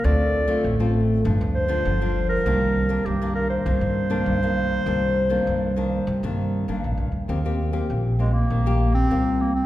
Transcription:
<<
  \new Staff \with { instrumentName = "Clarinet" } { \time 4/4 \key c \minor \tempo 4 = 99 d''4 r4. c''4~ c''16 bes'16~ | bes'4 g'8 bes'16 c''2~ c''16~ | c''2. r4 | \key ees \major r4. aes16 bes8. bes16 c'8. bes16 c'16 | }
  \new Staff \with { instrumentName = "Nylon-string guitar" } { \time 4/4 \key c \minor << { <a c' f'>8. <a c' f'>8 <a c' f'>8. <f b d'>8. <f b d'>8 <f d'>8. | <ees bes d'>8. <ees bes d'>8 <ees bes d'>8. <ees bes d'>8. <ees bes d'>8 <ees bes d'>8. | <ees bes d'>8 r16 <ees bes d'>8. <ees bes d'>8 r16 <ees bes d'>8. <ees bes d'>8. r16 | \key ees \major <bes c' g'>16 <bes c' g'>8 <bes c' g'>8. <bes c' g'>8. <bes c' g'>8. <bes c' g'>8. r16 | } \\ { d4 a,4 g,4 d4 | c4 g,4 c4 g,4 | c4 g,4 c4 g,4 | ees4 bes,4 ees4 bes,4 | } >> }
  \new Staff \with { instrumentName = "Upright bass" } { \clef bass \time 4/4 \key c \minor d,4 a,,4 g,,16 d,8. g,,4 | c,4 c,4 c,16 g,8. c,4 | c,4 c,4 c,16 g,8. g,,16 bes,,16 c,16 d,16 | \key ees \major ees,4 bes,,4 bes,,4 c,4 | }
>>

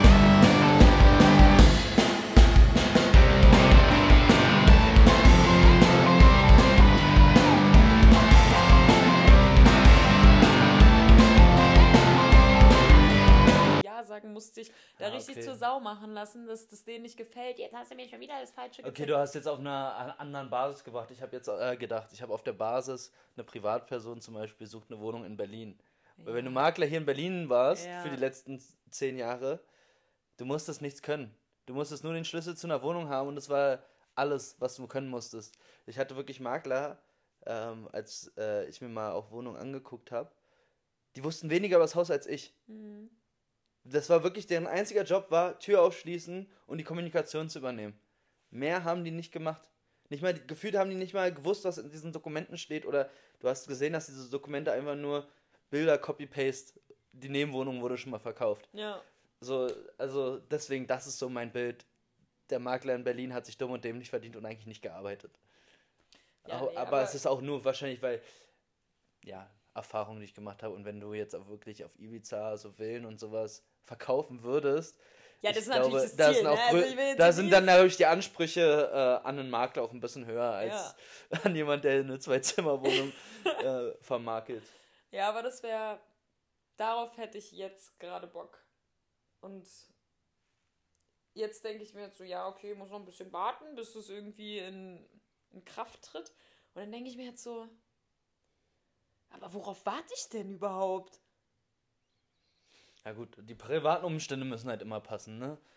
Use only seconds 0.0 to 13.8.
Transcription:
<<
  \new Staff \with { instrumentName = "Lead electric guitar" } { \time 4/4 \key g \lydian \tempo 4 = 156 e''4 d''8 a'8 g'2 | r1 | r4 <c'' e''>8 <g' e''>8 <g' e''>8 <e'' g''>8 <e'' g''>8 <e'' g''>8 | a''8 r8 c''8 a'8 c''8 c''8 a'8 c''8 |
c''8 a'8 c''8 b'2 r8 | r4 c''8 a'8 c''8 c''8 a'8 c''8 | r4 <c'' e''>8 <g' e''>8 <g' e''>8 <e'' g''>8 <e'' g''>8 <e'' g''>8 | a''8 r8 c''8 a'8 c''8 c''8 a'8 c''8 |
c''8 a'8 c''8 b'2 r8 | }
  \new Staff \with { instrumentName = "Distorted electric guitar" } { \clef bass \time 4/4 \key g \lydian <g, d g>4 <g, d g>4 <g, d g>8 <d g>8 <g, d g>8 <d g>8 | r1 | <c g c'>4 <c g c'>8 <g, d g>8 <g, d g>4 <g, d g>8 <g, d g>8 | <a, e a>4 <a, e a>8 <f, c f>8 <f, c f>4 <f, c f>8 <f, c f>8 |
<c g c'>4 <c g c'>8 <g, d g>8 <g, d g>4 <g, d g>8 <g, d g>8 | <a, e a>4 <a, e a>8 <f, c f>8 <f, c f>4 <f, c f>8 <f, c f>8 | <c g c'>4 <c g c'>8 <g, d g>8 <g, d g>4 <g, d g>8 <g, d g>8 | <a, e a>4 <a, e a>8 <f, c f>8 <f, c f>4 <f, c f>8 <f, c f>8 |
<c g c'>4 <c g c'>8 <g, d g>8 <g, d g>4 <g, d g>8 <g, d g>8 | }
  \new DrumStaff \with { instrumentName = "Drums" } \drummode { \time 4/4 <hho bd sn>4 <hho sn>4 <hho bd sn>8 bd8 <hho sn>8 bd8 | <cymc bd sn>4 <hho sn>4 <hho bd sn>8 bd8 sn8 sn8 | <cymc bd>8. bd16 <cymc sn>8 bd8 cymc8 bd8 <cymc sn>4 | <cymc bd>8. bd16 <cymc sn>8 <cymc bd>8 cymc8 bd8 <cymc sn>4 |
<cymc bd>8. bd16 <cymc sn>8 bd8 cymc8 bd8 <cymc sn>4 | <cymc bd>8. bd16 <cymc sn>8 <cymc bd>8 cymc8 bd8 <cymc sn>4 | <cymc bd>8. bd16 <cymc sn>8 <cymc bd>8 cymc8 bd8 <cymc sn>4 | <cymc bd>8. bd16 <cymc sn>8 bd8 cymc8 bd8 <cymc sn>4 |
<cymc bd>8. bd16 <cymc sn>8 bd8 cymc8 bd8 <cymc sn>4 | }
>>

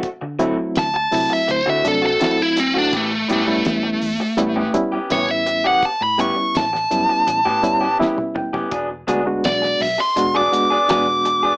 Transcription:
<<
  \new Staff \with { instrumentName = "Lead electric guitar" } { \time 4/4 \key a \mixolydian \tempo 4 = 83 r4 a''16 a''16 a''16 e''16 c''16 e''16 a'16 a'16 a'16 e'16 c'16 d'16 | a8 a2 r8 cis''16 e''8 fis''16 | a''16 b''16 cis'''8 a''2 r4 | r4 d''8 e''16 c'''8 d'''8. d'''4 | }
  \new Staff \with { instrumentName = "Clean electric guitar" } { \time 4/4 \key a \mixolydian r8 <e a c' fis'>16 r4. <e a c' fis'>16 r16 <a c' fis'>16 <e a c' fis'>16 r8 <a c' fis'>16 | <e b cis' g'>16 r16 <e b cis' g'>16 r4. <e b cis' g'>16 r16 <b cis' g'>16 <e b cis' g'>16 r8 <b cis' g'>16 | r8 <e b cis' g'>16 r4. <e b cis' g'>16 r16 <b cis' g'>16 <e b cis' g'>16 r8 <b cis' g'>16 | <fis b d' gis'>16 r16 <fis b d' gis'>16 r4. <fis b d' gis'>16 r16 <b d' gis'>16 <fis b d' gis'>16 r8 <b d' gis'>16 | }
  \new Staff \with { instrumentName = "Reed electric piano" } { \time 4/4 \key a \mixolydian r1 | r1 | r2 r8 cis''8 e''8 g''8 | r1 | }
  \new Staff \with { instrumentName = "Reed electric piano" } { \time 4/4 \key a \mixolydian r8 <fis a c' e'>8. r16 <fis a c' e'>8. r16 <fis a c' d'>16 r16 <fis a c' e'>4 | r8 <g b cis' e'>16 <g b cis' e'>8. r8 <g b cis' e'>16 r16 <g b cis' e'>16 r16 <g b cis' e'>4 | r8 <g b cis' e'>8. r16 <g b cis' e'>8. r16 <g b cis' e'>16 r16 <g b cis' e'>4 | r8 <gis b d' fis'>16 <gis b d' fis'>8. r8 <gis b d' fis'>16 r16 <gis b d' fis'>16 r16 <gis b d' fis'>4 | }
  \new Staff \with { instrumentName = "Fingered electric bass" } { \clef bass \time 4/4 \key a \mixolydian r16 d8 r16 d,8 c16 r16 d,16 d16 c,8 r4 | a,,8 g,,8 e,8 e,16 r16 a,,8 r8 a,,4~ | a,,16 a,8 r16 a,,8 fis,16 r16 a,,16 a,16 g,,8 r4 | e,,8 d,8 b,,8 b,,16 r16 e,,8 r8 e,,4 | }
  \new DrumStaff \with { instrumentName = "Drums" } \drummode { \time 4/4 <hh bd>8 hh8 <hh sn>8 hho8 hh8 hh8 <hh sn>8 hh8 | <hh bd>8 hh8 <hh sn>8 hho8 hh8 hh8 <hh sn>8 hh8 | <hh bd>8 hh8 <hh sn>16 sn16 hh8 hh8 hh8 sn16 tommh16 toml16 tomfh16 | <hh bd>8 hh8 <hh sn>16 sn16 hho8 hh8 hh8 <hh sn>8 hh8 | }
>>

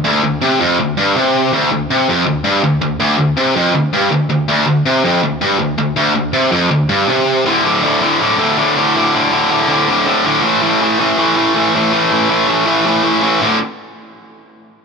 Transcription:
\new Staff \with { instrumentName = "Distorted electric guitar" } { \clef bass \time 4/4 \key d \minor \tempo 4 = 162 d,8 d,8 c8 f,8 d,8 g,8 c4 | d,8 d,8 c8 f,8 d,8 g,8 d,8 d,8 | d,8 d,8 c8 f,8 d,8 g,8 d,8 d,8 | d,8 d,8 c8 f,8 d,8 g,8 d,8 d,8 |
d,8 d,8 c8 f,8 d,8 g,8 c4 | \key a \minor <d, a, d>8 <d, a, d>8 <d, a, d>8 <d, a, d>8 <d, a, d>8 <d, a, d>8 <d, a, d>8 <d, a, d>8 | <d, a, d>8 <d, a, d>8 <d, a, d>8 <d, a, d>8 <d, a, d>8 <d, a, d>8 <d, a, d>8 <d, a, d>8 | <a, e a>8 <a, e a>8 <a, e a>8 <a, e a>8 <a, e a>8 <a, e a>8 <a, e a>8 <a, e a>8 |
<a, e a>8 <a, e a>8 <a, e a>8 <a, e a>8 <a, e a>8 <a, e a>8 <a, e a>8 <a, e a>8 | <d, a, d>8 r2. r8 | }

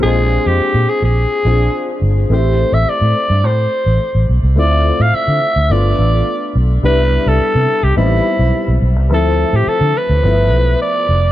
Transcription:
<<
  \new Staff \with { instrumentName = "Alto saxophone" } { \time 4/4 \key a \minor \tempo 4 = 106 aes'8. g'8. aes'16 aes'4.~ aes'16 r8 | c''8. e''16 d''4 c''4. r8 | d''8. f''16 e''4 d''4. r8 | b'8. a'4 g'16 e'4. r8 |
a'8. g'16 a'8 b'4. d''4 | }
  \new Staff \with { instrumentName = "Grand piano" } { \time 4/4 \key a \minor << { <bes g'>16 r2. r8. | r1 | r1 | r1 |
r1 | } \\ { <aes c' d' f'>2~ <aes c' d' f'>8 <c' d' f' aes'>4. | <a c' e' g'>1 | <a c' e' f'>2 <a b d' f'>2 | <g b d' e'>2 <g b c' ees' e'>2 |
<f a c' e'>2 <f a b e'>2 | } >> }
  \new Staff \with { instrumentName = "Fingered electric bass" } { \clef bass \time 4/4 \key a \minor bes,,8. f,16 r16 bes,16 r16 bes,,8 r16 bes,,8 r8 g,,8 | a,,8. a,,16 r16 a,16 r16 g,16 a,8 r16 a,,16 r16 a,,16 b,,16 c,16 | d,8. a,16 r16 d16 r16 d,16 g,,8 a,,8 r8 b,,8 | c,8. c,16 r16 c16 r16 c,16 a,,8 r16 b,,16 r16 b,,16 b,,16 c,16 |
d,8. a,16 r16 d16 r16 d,16 g,,8 b,,8 r8 f,,8 | }
>>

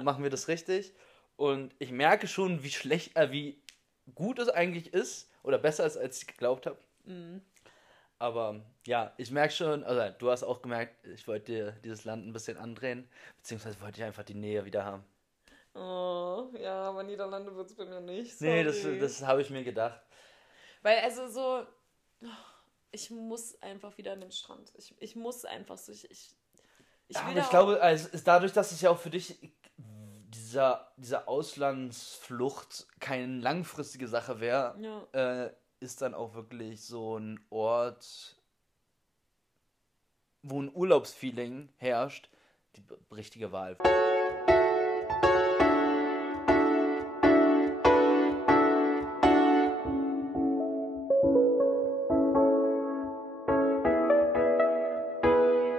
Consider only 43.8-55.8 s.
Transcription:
<<
  \new Staff \with { instrumentName = "Synth pluck" } { \time 4/4 \key a \major \tempo 4 = 120 r1 | r1 | r1 | r4 fis''8 e''4 cis''8 b'8 cis''8~ |
cis''2~ cis''8 r4. | r8 d''4 e''2~ e''8 | }
  \new Staff \with { instrumentName = "Grand piano" } { \time 4/4 \key a \major << { r2 r8 a''8 fis''4 | r1 | r1 | r1 |
r1 | r1 | } \\ { <fis' a' cis''>8. r8 <fis' a' e''>4 r8 <fis' a' cis''>8. <d' e' fis' a' e''>8~ | <d' e' fis' a' e''>4 r16 <d' e' fis' a' e''>4 r8 <d' e' fis' a' e''>8. r8 | <d' e' fis' a' b'>8. r8 <d' e' fis' a' e''>4 r8 <d' e' fis' a' fis''>8. r8 | <cis' e' a' e''>8. r16 <cis' e' a' e''>4~ <cis' e' a' e''>16 r8 <cis' e' a' b'>4~ <cis' e' a' b'>16 |
r8 <cis' e' a' e''>16 r16 <cis' e' a' cis''>4~ <cis' e' a' cis''>16 r4 <cis' e' a' cis''>8 r16 | <b e' gis' e''>8. r16 <b e' gis' e''>4~ <b e' gis' e''>16 r8 <b e' gis' b'>4~ <b e' gis' b'>16 | } >> }
>>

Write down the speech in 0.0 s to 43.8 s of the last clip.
machen wir das richtig. Und ich merke schon, wie schlecht, äh, wie gut es eigentlich ist oder besser ist, als ich geglaubt habe. Mhm. Aber ja, ich merke schon, also du hast auch gemerkt, ich wollte dir dieses Land ein bisschen andrehen, beziehungsweise wollte ich einfach die Nähe wieder haben. Oh, ja, aber Niederlande wird es bei mir nicht. Sorry. Nee, das, das habe ich mir gedacht. Weil, also so, ich muss einfach wieder an den Strand. Ich, ich muss einfach so, ich, ich, ich ja, aber ich glaube, also, dadurch, dass es ja auch für dich dieser, diese Auslandsflucht keine langfristige Sache wäre, ja. äh, ist dann auch wirklich so ein Ort, wo ein Urlaubsfeeling herrscht, die richtige Wahl.